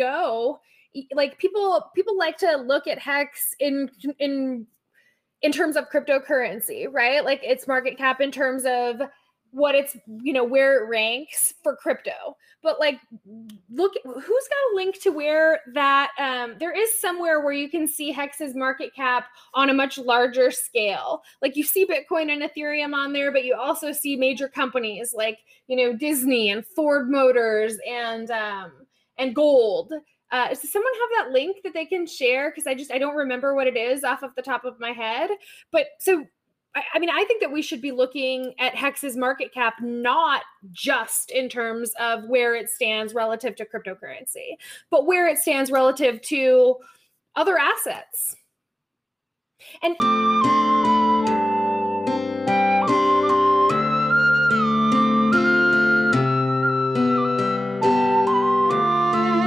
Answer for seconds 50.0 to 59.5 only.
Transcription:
50.00 51.26 F2 medium
50.00 50.43 A3 soft
50.00 50.43 C4 soft
50.00 50.44 F4 soft
50.00 50.43 D6 medium
50.41 50.83 A3 soft
50.41 52.07 C4 soft
50.41 52.10 D4 medium
50.41 50.85 C6 medium
50.83 51.33 A3 soft
50.83 51.22 B5 medium
51.23 53.69 G2 medium
51.23 52.16 A5 medium
52.07 52.88 C4 medium
52.47 52.87 G3 soft
52.47 52.84 G5 medium
52.82 52.90 D6 medium
52.88 53.77 G3 soft
52.88 53.29 C4 soft
52.88 54.95 D4 medium
52.88 53.22 C6 medium
53.23 53.31 D6 soft
53.29 54.50 C4 soft
53.29 53.71 C6 medium
53.69 56.12 D2 medium
53.69 54.12 E6 medium
54.10 54.51 F6 medium
54.50 55.31 A3 medium
54.50 55.33 D6 medium
54.92 55.32 C4 medium
55.32 55.71 A3 soft
55.32 56.98 C4 soft
55.32 56.22 F4 medium
55.32 55.39 F6 medium
55.38 55.46 E6 medium
55.44 56.14 F6 medium
55.73 56.21 A3 soft
56.13 58.70 C3 medium
56.13 56.64 E6 medium
56.63 56.70 F6 soft
56.69 57.19 E6 medium
56.95 57.82 B3 soft
57.18 57.26 D6 soft
57.25 57.56 E6 medium
57.39 57.82 G3 soft
57.82 58.78 G3 soft
57.82 58.25 B3 soft
57.82 58.79 G4 soft
57.82 58.29 A5 medium
58.27 58.78 B3 soft
58.27 58.35 C6 medium
58.34 58.43 B5 soft
58.42 58.71 C6 medium
58.69 59.46 D2 medium
58.69 59.46 F4 medium
58.69 59.15 D6 medium
59.13 59.46 A3 soft
59.13 59.46 E6 medium

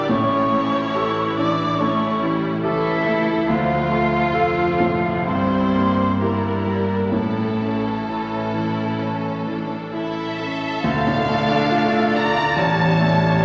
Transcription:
0.00 0.11 A#1 medium
0.00 0.11 A#2 medium
0.00 0.14 D3 medium
0.00 0.10 G3 medium
0.00 0.12 D4 medium
0.00 0.14 D4 medium
0.00 0.13 G4 medium
0.00 0.13 A#4 medium
0.00 0.11 D5 medium
0.00 0.11 D6 medium
0.09 2.60 A1 medium
0.09 1.74 A2 medium
0.09 2.60 A2 medium
0.09 0.53 A3 medium
0.09 1.37 C#4 medium
0.09 0.93 C#4 medium
0.09 1.78 E4 medium
0.09 1.37 C#5 medium
0.09 1.38 C#6 loud
0.52 0.94 F3 medium
0.52 1.20 A3 medium
0.95 1.79 E3 medium
0.95 1.79 E4 medium
0.95 1.33 G4 medium
0.95 1.33 A4 medium
1.37 2.05 E3 medium
1.37 1.80 D4 medium
1.37 1.78 D5 medium
1.37 1.81 D6 medium
1.79 2.21 A3 medium
1.79 2.47 A3 medium
1.79 2.62 C#4 medium
1.79 2.22 C#4 medium
1.79 2.62 E4 medium
1.79 2.21 C#5 medium
1.79 2.21 C#6 medium
2.21 2.90 E3 medium
2.21 2.63 G3 medium
2.63 3.46 C#2 medium
2.63 3.47 C#2 medium
2.63 3.45 E3 medium
2.63 3.47 A3 medium
2.63 3.05 C#4 medium
2.63 3.45 E4 medium
2.63 3.02 G4 medium
2.63 3.47 A4 medium
2.63 3.02 A4 medium
2.63 3.49 E5 medium
3.05 3.48 A3 medium
3.05 3.48 E4 medium
3.48 4.32 D2 medium
3.48 5.23 D2 medium
3.48 5.27 F3 medium
3.48 5.23 A3 medium
3.48 3.91 D4 medium
3.48 5.27 F4 medium
3.48 4.34 F4 medium
3.48 5.28 F5 medium
3.90 4.61 A3 soft
3.90 5.26 F4 medium
4.33 5.25 F1 medium
4.33 5.25 F2 medium
4.33 5.27 D4 medium
4.33 4.75 F4 medium
4.33 4.75 A4 medium
4.80 5.27 A2 soft
5.25 7.13 G1 medium
5.25 7.13 G2 medium
5.25 7.09 G2 medium
5.25 6.18 G3 medium
5.25 6.18 C4 medium
5.25 6.18 E4 medium
5.25 6.17 E4 medium
5.25 6.17 C5 medium
5.25 6.22 C6 medium
5.74 6.47 A#3 soft
6.19 7.11 G3 soft
6.19 7.13 A#3 medium
6.19 7.11 D4 soft
6.19 7.11 E4 soft
6.19 6.62 E4 soft
6.19 6.63 G4 soft
6.19 7.13 A#4 medium
6.19 7.12 A#5 medium
6.66 7.13 G3 soft
7.12 10.61 A1 medium
7.12 8.97 A2 medium
7.12 10.62 A2 soft
7.12 10.65 E3 soft
7.12 9.90 A3 medium
7.12 10.65 C#4 soft
7.12 7.96 E4 soft
7.12 9.90 A4 medium
7.12 9.90 A5 medium
7.60 8.35 C#4 soft
8.07 8.51 C#4 medium
8.07 8.51 E4 soft
8.54 9.29 E3 soft
8.54 9.01 E4 medium
8.99 9.75 C#4 soft
8.99 9.48 C#4 soft
9.47 10.21 E3 soft
9.47 9.94 D4 soft
9.93 10.36 E4 soft
9.93 10.40 E4 medium
9.93 10.81 A4 medium
9.93 10.81 E5 medium
10.39 10.85 C#4 soft
10.39 10.84 A4 medium
10.84 12.54 D2 medium
10.84 12.54 D3 medium
10.84 12.54 A3 medium
10.84 12.60 A3 medium
10.84 12.54 D4 medium
10.84 12.55 D4 medium
10.84 12.13 A4 medium
10.84 12.55 A4 medium
10.84 12.59 D5 medium
10.84 12.15 F5 medium
10.84 13.45 A6 medium
10.84 tam-tam medium
11.07 11.42 A2 medium
11.28 11.63 A3 medium
11.49 11.85 D4 medium
11.71 12.06 F4 medium
11.92 12.27 A4 medium
12.13 12.48 D5 medium
12.13 12.59 D5 medium
12.13 12.58 A#5 medium
12.34 12.57 F5 medium
12.56 13.45 A1 medium
12.56 13.45 A2 medium
12.56 13.42 G3 medium
12.56 13.45 G3 medium
12.56 13.42 C#4 medium
12.56 13.45 C#4 medium
12.56 13.45 G4 medium
12.56 13.45 C#5 medium
12.56 13.44 A5 medium
12.79 13.13 E2 medium
12.99 13.35 A3 medium
13.20 13.45 C#4 medium

